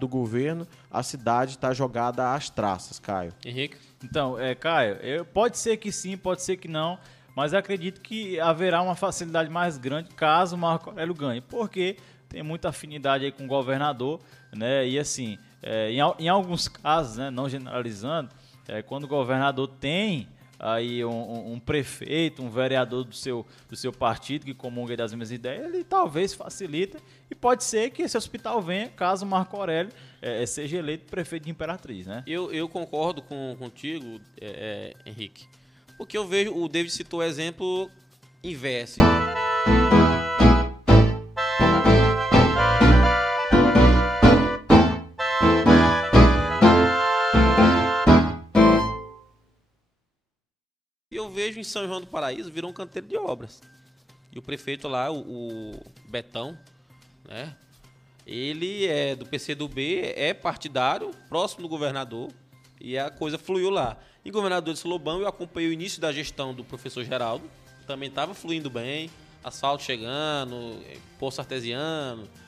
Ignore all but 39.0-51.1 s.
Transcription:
Already playing: double bass E2, string section B3 E4 A4, bandoneon A4 B4 D5
39.20 bandoneon E5
39.27 bandoneon F5
39.34 bandoneon A4 B4 E5
39.66 double bass B1, nylon-string guitar E3 A3 B3 E4, string section B3 E4 A4
39.91 double bass E2, nylon-string guitar B2 E3 G#3 B3 E4, string section B3 E4 G#4
40.39 double bass B1, nylon-string guitar B2 E3 G#3 B3 E4, string section B3 E4 G#4
40.88 double bass A1, nylon-string guitar E3 G3 C4 E4, string section C4 G4 A4
41.37 bandoneon C5 E5 A5
41.60 double bass E1, nylon-string guitar E3 G3 C4 E4, string section C4 G4 A4
41.73 bandoneon F5
41.84 double bass A1, nylon-string guitar E3 G3 C4 E4, string section C4 G4 A4, bandoneon C5 E5 G5
42.20 bandoneon G5
42.31 double bass E1, nylon-string guitar E3 G3 C4 E4, string section C4 G4 A4, bandoneon E5
42.56 double bass A1, bandoneon B4 D5 F5
42.80 double bass B1, nylon-string guitar B2 D3 B3 D4 F4, string section D4 F4 B4
42.91 bandoneon G5
43.03 bandoneon B4 D5 F5
43.38 bandoneon A5
43.51 double bass F1, nylon-string guitar B2 D3 B3 D4 F4, string section D4 F4 B4, bandoneon G5
43.63 bandoneon B4 D5 F5
43.75 double bass B1, nylon-string guitar B2 D3 B3 D4 F4, string section D4 F4 B4
44.22 double bass F1, nylon-string guitar B2 D3 B3 D4 F4, string section D4 F4 B4
44.70 double bass E2, nylon-string guitar E3 A3 C4 E4, string section C4 E4 A4
45.19 bandoneon C5 E5 A5
45.41 double bass E2, nylon-string guitar E3 A3 C4 E4, string section C4 E4 A4
45.55 bandoneon A5
45.65 double bass E2, nylon-string guitar B2 D3 G#3 B3 E4, string section D4 E4 G#4, bandoneon B4 D5 G#5
46.03 bandoneon E5
46.13 double bass B1, nylon-string guitar B2 D3 G#3 B3 E4, string section D4 E4 G#4, bandoneon G#4 B4 D5
46.37 double bass D#2
46.50 bandoneon E5
46.61 double bass F2, nylon-string guitar C3 E3 A3 C4 F4, string section E4 F4 A4, bandoneon A4 C5 F5
47.33 double bass C2, nylon-string guitar C3 E3 A3 C4 F4, string section E4 F4 A4
47.57 double bass F2, nylon-string guitar C3 E3 A3 C4 F4, string section E4 F4 A4
48.06 double bass E2, nylon-string guitar B2 D3 G#3 B3 E4, string section D4 E4 G#4
48.55 double bass A1, nylon-string guitar A2 E3 G3 C4 E4, string section C4 G4 A4, bandoneon C5, violin C6

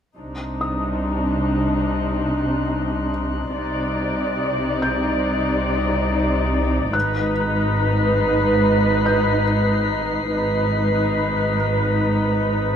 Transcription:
0.17 double bass section C2, cello section C3, viola section D4 D#4, violin section C6
0.61 felt piano D#6
1.03 violin section F#6
3.56 double bass section C2, cello section C3, viola section D#4 D5
4.82 felt piano G6
6.93 double bass section G#1, cello section G#2, viola section D#4 B4, felt piano F#6, violin section B6
7.78 violin section C7
9.06 felt piano G6
10.32 double bass section G#1, cello section G#2, viola section D#4 B4
11.88 violin section B6

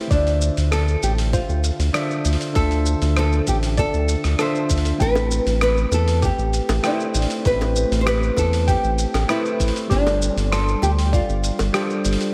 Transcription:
Already playing: tine electric piano A3 E4 G4 B4 C5
0.07 analog synth bass D2, tine electric piano D3 D4 F4, synth pluck D5, kick, open hi-hat, shaker
0.12 nylon-string guitar D4, tine electric piano C5 E5
0.27 open hi-hat, shaker
0.42 shaker
0.57 analog synth bass D2, open hi-hat, shaker
0.71 synth pluck A4, nylon-string guitar A4, cross-stick, open hi-hat, shaker
0.88 shaker
1.03 analog synth bass A1, nylon-string guitar G4, open hi-hat, shaker
1.18 open hi-hat, shaker
1.33 nylon-string guitar F4, synth pluck C5, kick, open hi-hat, shaker
1.49 analog synth bass D2, shaker
1.64 open hi-hat, shaker
1.79 analog synth bass D2, open hi-hat, shaker
1.93 tine electric piano D3 D4 F4 C5 E5, synth pluck D5, cross-stick, open hi-hat, shaker
2.11 shaker
2.25 analog synth bass D2, open hi-hat, shaker
2.33 open hi-hat
2.41 open hi-hat, shaker
2.52 analog synth bass D2, tine electric piano D3 D4 F4, synth pluck A4, nylon-string guitar A4, kick, open hi-hat, shaker
2.57 tine electric piano C5 E5
2.71 open hi-hat, shaker
2.86 shaker
3.02 analog synth bass D2, open hi-hat, shaker
3.16 nylon-string guitar A4, synth pluck C5, cross-stick, open hi-hat, shaker
3.32 shaker
3.47 analog synth bass A1, nylon-string guitar G4, kick, open hi-hat, shaker
3.63 open hi-hat, shaker
3.77 nylon-string guitar A4, synth pluck D5, kick, open hi-hat, shaker
3.94 analog synth bass D2, shaker
4.08 open hi-hat, shaker
4.24 analog synth bass D2, cross-stick, open hi-hat, shaker
4.38 tine electric piano D3 D4 F4 C5 E5, synth pluck A4, nylon-string guitar C5, cross-stick, open hi-hat, shaker
4.55 shaker
4.70 analog synth bass D2, kick, open hi-hat, shaker
4.78 open hi-hat
4.85 open hi-hat, shaker
4.98 analog synth bass A1, tine electric piano A3 E4 G4, nylon-string guitar B4, synth pluck G5, kick, open hi-hat, shaker
5.02 tine electric piano C4 B4
5.16 open hi-hat, high bongo, shaker
5.31 shaker
5.46 analog synth bass A1, nylon-string guitar A4, open hi-hat, shaker
5.61 synth pluck B4, nylon-string guitar B4, cross-stick, open hi-hat, shaker
5.77 shaker
5.91 analog synth bass E2, nylon-string guitar A4, open hi-hat, high bongo, shaker
6.08 open hi-hat, shaker
6.22 synth pluck G4, nylon-string guitar G4, kick, open hi-hat, shaker
6.38 analog synth bass A1, shaker
6.53 open hi-hat, shaker
6.69 analog synth bass A1, open hi-hat, high bongo, shaker
6.83 tine electric piano A3 E4 G4 B4 C5, nylon-string guitar E4, synth pluck G5, cross-stick, open hi-hat, shaker
7.00 shaker
7.14 analog synth bass A1, open hi-hat, shaker
7.22 open hi-hat
7.30 open hi-hat, shaker
7.42 analog synth bass A1, tine electric piano A3 E4 G4, synth pluck B4, kick, open hi-hat, shaker
7.47 tine electric piano C4 B4, nylon-string guitar B4
7.61 open hi-hat, high bongo, shaker
7.76 shaker
7.91 analog synth bass A1, open hi-hat, shaker
8.01 nylon-string guitar C5
8.06 synth pluck G4, nylon-string guitar B4, cross-stick, open hi-hat, shaker
8.23 shaker
8.37 analog synth bass E2, nylon-string guitar A4, kick, open hi-hat, high bongo, shaker
8.53 open hi-hat, shaker
8.68 nylon-string guitar G4, synth pluck G5, kick, open hi-hat, shaker
8.84 analog synth bass A1, shaker
8.98 open hi-hat, shaker
9.14 analog synth bass A1, cross-stick, open hi-hat, high bongo, shaker
9.28 tine electric piano A3 E4 G4 B4 C5, nylon-string guitar E4, synth pluck B4, cross-stick, open hi-hat, shaker
9.46 shaker
9.60 analog synth bass A1, kick, open hi-hat, shaker
9.68 open hi-hat
9.76 open hi-hat, shaker
9.88 analog synth bass G1, tine electric piano G3 D4 F4, synth pluck G4, kick, open hi-hat, shaker
9.92 nylon-string guitar D4, tine electric piano A4 C5
10.06 open hi-hat, high bongo, shaker
10.22 shaker
10.35 analog synth bass G1, nylon-string guitar C4, open hi-hat, shaker
10.52 nylon-string guitar A4, synth pluck C6, cross-stick, open hi-hat, shaker
10.68 shaker
10.82 analog synth bass D2, nylon-string guitar G4, open hi-hat, high bongo, shaker
10.99 open hi-hat, shaker
11.06 nylon-string guitar G4
11.13 nylon-string guitar F4, synth pluck D5, kick, open hi-hat, shaker
11.29 analog synth bass G1, shaker
11.44 open hi-hat, shaker
11.59 analog synth bass G1, open hi-hat, high bongo, shaker
11.73 tine electric piano G3 D4 F4 A4 C5, synth pluck G4, cross-stick, open hi-hat, shaker
11.90 shaker
12.05 analog synth bass G1, open hi-hat, shaker
12.13 open hi-hat
12.21 open hi-hat, shaker

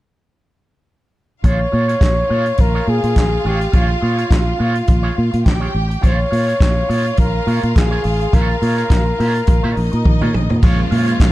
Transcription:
1.44 fingered electric bass A#1, clean electric guitar F4 G#4 C#5, string section F4 F5, flugelhorn C#5, kick, closed hi-hat
1.60 muted clean electric guitar stroke
1.72 fingered electric bass A#2, clean electric guitar F4 G#4 C#5
1.88 clean electric guitar F4 G#4 C#5, closed hi-hat
2.01 fingered electric bass A#1, kick, snare, clap, closed hi-hat
2.17 muted clean electric guitar stroke
2.29 fingered electric bass A#2, clean electric guitar F4 G#4 C#5
2.46 muted clean electric guitar stroke, closed hi-hat
2.57 fingered electric bass A#1, flugelhorn A#4, muted clean electric guitar stroke, kick, closed hi-hat
2.74 clean electric guitar F4 G#4 C#5
2.87 fingered electric bass A#2, flugelhorn G#4
3.03 fingered electric bass A#2, muted clean electric guitar stroke, closed hi-hat
3.16 fingered electric bass A#1, kick, snare, clap, closed hi-hat
3.32 muted clean electric guitar stroke
3.44 fingered electric bass A1, clean electric guitar F4 G#4 C#5, flugelhorn G4
3.60 muted clean electric guitar stroke, closed hi-hat
3.72 fingered electric bass A#1, clean electric guitar F4 G#4 C#5, kick, closed hi-hat
3.76 flugelhorn F4
3.88 muted clean electric guitar stroke
4.01 fingered electric bass A#2, clean electric guitar F4 G#4 C#5
4.17 clean electric guitar F4 G#4 C#5, closed hi-hat
4.31 fingered electric bass A#1, kick, snare, clap, closed hi-hat
4.47 muted clean electric guitar stroke
4.59 fingered electric bass A#2, clean electric guitar F4 G#4 C#5
4.75 muted clean electric guitar stroke, closed hi-hat
4.87 fingered electric bass A#1, muted clean electric guitar stroke, kick, closed hi-hat
5.03 clean electric guitar F4 G#4 C#5
5.16 fingered electric bass A#2, muted clean electric guitar stroke
5.31 fingered electric bass A#2, muted clean electric guitar stroke, closed hi-hat
5.44 fingered electric bass A#1, string section G4 G5, muted clean electric guitar stroke, kick, snare, closed hi-hat
5.49 clap
5.60 clean electric guitar F4 G#4 C#5
5.73 fingered electric bass A1, muted clean electric guitar stroke
5.89 muted clean electric guitar stroke, closed hi-hat
6.01 fingered electric bass A#1, clean electric guitar F4 G#4 C#5, string section F4 F5, kick, closed hi-hat
6.05 flugelhorn C#5
6.18 muted clean electric guitar stroke
6.30 fingered electric bass A#2, clean electric guitar F4 G#4 C#5, open hi-hat
6.47 clean electric guitar F4 G#4 C#5, closed hi-hat
6.60 fingered electric bass A#1, kick, snare, clap, closed hi-hat
6.76 muted clean electric guitar stroke
6.88 fingered electric bass A#2, clean electric guitar F4 G#4 C#5, open hi-hat
7.05 muted clean electric guitar stroke, closed hi-hat
7.17 fingered electric bass A#1, flugelhorn A#4, muted clean electric guitar stroke, kick, closed hi-hat
7.34 muted clean electric guitar stroke
7.46 fingered electric bass A#2, clean electric guitar F4 G#4 C#5, open hi-hat
7.63 fingered electric bass A#2, muted clean electric guitar stroke, closed hi-hat
7.75 fingered electric bass A#1, flugelhorn G#4, muted clean electric guitar stroke, kick, snare, clap, closed hi-hat
7.91 clean electric guitar F4 G#4 C#5
8.04 fingered electric bass A1, muted clean electric guitar stroke, open hi-hat
8.20 muted clean electric guitar stroke, closed hi-hat
8.33 fingered electric bass A#1, clean electric guitar F4 G#4 C#5, flugelhorn A#4, kick, closed hi-hat
8.49 muted clean electric guitar stroke
8.62 fingered electric bass A#2, clean electric guitar F4 G#4 C#5, open hi-hat
8.77 clean electric guitar F4 G#4 C#5, closed hi-hat
8.90 fingered electric bass A#1, kick, snare, clap, closed hi-hat
9.06 muted clean electric guitar stroke
9.19 fingered electric bass A#2, clean electric guitar F4 G#4 C#5, open hi-hat
9.35 muted clean electric guitar stroke, closed hi-hat
9.47 fingered electric bass A#1, muted clean electric guitar stroke, kick, closed hi-hat
9.63 fingered electric bass A#2, clean electric guitar F4 G#4 C#5
9.76 fingered electric bass A#1, string section D#4 D#5, muted clean electric guitar stroke, open hi-hat
9.92 fingered electric bass A#2, muted clean electric guitar stroke, closed hi-hat
10.05 fingered electric bass A#1, muted clean electric guitar stroke, kick, high tom
10.21 fingered electric bass A#2, clean electric guitar F4 G#4 C#5, mid tom
10.34 fingered electric bass A#1, muted clean electric guitar stroke, mid tom
10.50 fingered electric bass A#2, muted clean electric guitar stroke, floor tom
10.62 fingered electric bass A#1, string section C#3 F3 G#3 A#3 F4 F5, clean electric guitar F4 G#4 C#5, kick, crash
10.91 fingered electric bass A#2, clean electric guitar F4 G#4 C#5, open hi-hat
11.07 clean electric guitar F4 G#4 C#5, closed hi-hat
11.20 fingered electric bass A#1, muted clean electric guitar stroke, kick, snare, clap, closed hi-hat

